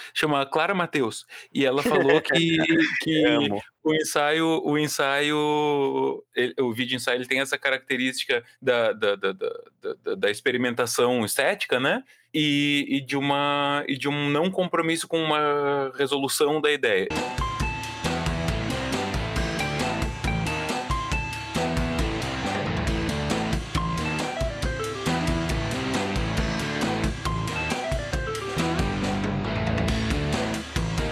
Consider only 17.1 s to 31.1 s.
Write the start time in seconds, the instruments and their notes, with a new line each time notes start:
Already playing: electric slide guitar A5
17.15 snare, ride
17.38 electric slide guitar C6, kick, ride
17.59 electric slide guitar A5, muted picked electric bass stroke, muted overdriven electric guitar stroke, kick, ride
17.83 ride
18.04 picked electric bass E2, overdriven electric guitar E3 B3 E4, snare, ride
18.26 kick, ride
18.48 picked electric bass A1, overdriven electric guitar A2 E3 A3, kick, ride
18.69 picked electric bass C2, overdriven electric guitar C3 G3 C4, snare, ride
18.92 picked electric bass G2, overdriven electric guitar G3 D4 G4, snare, ride
19.14 picked electric bass A1, overdriven electric guitar A2 E3 A3, kick, ride
19.36 picked electric bass A1, overdriven electric guitar A2 E3 A3, kick, crash
19.58 picked electric bass D2, overdriven electric guitar D3 A3 D4, electric slide guitar G5, ride
19.79 picked electric bass A1, overdriven electric guitar A2 E3 A3, electric slide guitar A5, snare, ride
20.02 muted picked electric bass stroke, muted overdriven electric guitar stroke, kick, ride
20.24 picked electric bass A1, overdriven electric guitar A2 E3, electric slide guitar G5, kick, ride
20.46 picked electric bass D#2, overdriven electric guitar D#3 A#3 D#4, electric slide guitar A5, ride
20.68 snare, ride
20.90 electric slide guitar C6, kick, ride
21.12 electric slide guitar A5, muted picked electric bass stroke, muted overdriven electric guitar stroke, kick, ride
21.33 ride
21.54 picked electric bass E2, overdriven electric guitar E3 B3 E4, snare, ride
21.77 kick, ride
21.98 picked electric bass A1, overdriven electric guitar A2 E3 A3, kick, ride
22.21 picked electric bass C2, overdriven electric guitar C3 G3 C4, ride
22.42 picked electric bass G2, overdriven electric guitar G3 D4 G4, snare
22.55 high tom
22.64 picked electric bass A1, overdriven electric guitar A2 E3 A3, mid tom
22.77 floor tom
22.87 picked electric bass A1, overdriven electric guitar A2 E3 A3, kick, ride, crash
23.08 picked electric bass D2, overdriven electric guitar D3 A3 D4, ride
23.30 picked electric bass A1, overdriven electric guitar A2 E3 A3, snare, ride
23.53 muted picked electric bass stroke, muted overdriven electric guitar stroke, kick, ride
23.75 picked electric bass A1, overdriven electric guitar A2 E3, electric slide guitar C6, kick, ride
23.97 picked electric bass D#2, overdriven electric guitar D#3 A#3 D#4, snare, ride
24.05 electric slide guitar A5
24.18 snare, ride
24.23 electric slide guitar G5
24.37 electric slide guitar E5, ride
24.41 kick
24.50 electric slide guitar D5
24.62 electric slide guitar C5, muted picked electric bass stroke, muted overdriven electric guitar stroke, kick, ride
24.80 electric slide guitar A4
24.84 ride
24.95 electric slide guitar G4
25.06 picked electric bass E2, overdriven electric guitar E3 B3 E4, electric slide guitar E4, snare, ride
25.21 electric slide guitar E4
25.27 kick, ride
25.49 picked electric bass A1, overdriven electric guitar A2 E3 A3, kick, ride
25.71 picked electric bass C2, overdriven electric guitar C3 G3 C4, snare, ride
25.93 picked electric bass G2, overdriven electric guitar G3 D4 G4, snare, ride
26.16 picked electric bass A1, overdriven electric guitar A2 E3 A3, kick, ride
26.37 picked electric bass A1, overdriven electric guitar A2 E3 A3, kick, crash
26.59 picked electric bass D2, overdriven electric guitar D3 A3 D4, ride
26.81 picked electric bass A1, overdriven electric guitar A2 E3 A3, snare, ride
27.04 muted picked electric bass stroke, muted overdriven electric guitar stroke, kick, ride
27.25 picked electric bass A1, overdriven electric guitar A2 E3, electric slide guitar C6, kick, ride
27.47 picked electric bass D#2, overdriven electric guitar D#3 A#3 D#4, snare, ride
27.56 electric slide guitar A5
27.70 electric slide guitar G5, snare, ride
27.84 electric slide guitar E5
27.92 kick, ride
27.99 electric slide guitar D5
28.13 electric slide guitar C5, muted picked electric bass stroke, muted overdriven electric guitar stroke, kick, ride
28.27 electric slide guitar A4
28.35 ride
28.42 electric slide guitar G4
28.48 snare
28.56 picked electric bass E2, overdriven electric guitar E3 B3 E4, electric slide guitar E4, snare, ride
28.71 electric slide guitar G4
28.79 picked electric bass G1, overdriven electric guitar G2 D3 G3, kick, ride
29.02 snare
29.24 high tom
29.44 picked electric bass A1, overdriven electric guitar A2 E3 A3, mid tom
29.56 mid tom
29.67 floor tom
29.78 floor tom
29.88 picked electric bass A1, overdriven electric guitar A2 E3 A3, kick, crash
30.10 picked electric bass D2, overdriven electric guitar D3 A3 D4, kick, ride
30.32 picked electric bass A1, overdriven electric guitar A2 E3 A3, snare, ride
30.54 muted picked electric bass stroke, muted overdriven electric guitar stroke, ride
30.76 picked electric bass A1, overdriven electric guitar A2 E3, kick, ride
30.98 picked electric bass D#2, overdriven electric guitar D#3 A#3 D#4, kick, ride